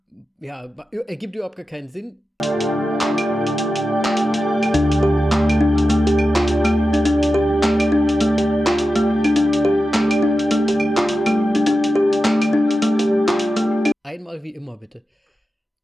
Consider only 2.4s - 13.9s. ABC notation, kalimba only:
X:1
M:4/4
L:1/16
Q:"Swing 16ths" 1/4=104
K:Gdor
V:1 name="Kalimba"
z16 | D2 G2 A,2 D2 A, G z F z A, z D | D2 G2 A,2 D2 A, G z F z A, z D | D2 G2 A,2 D2 A, G z F z A, z D |
D2 G2 A,2 D2 A, G z F z A, z D |]